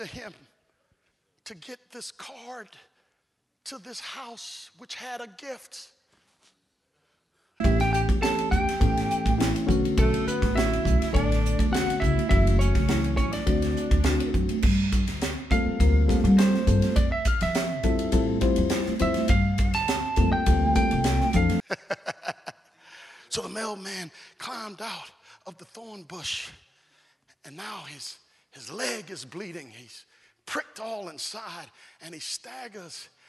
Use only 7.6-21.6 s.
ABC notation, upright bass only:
X:1
M:4/4
L:1/16
Q:1/4=103
K:Bm
V:1 name="Upright bass" clef=bass
A,,,3 E,,2 z E,, z A,,2 z A,,,2 z B,,, z | B,,, z2 A,,,3 B,,, z A,,,3 E,,2 z C,, z | F,,,3 C,,3 A,,, z D,,2 z D,,2 z F,, z | [K:Gdor] G,,3 D,,2 z F,, z D,,2 z G,2 z G,, z |
F,, z2 F,3 F,,2 A,,2 z F,, z2 F,, z | G,,3 D,,2 z F,, z D,,2 z C,,2 z F,, z |]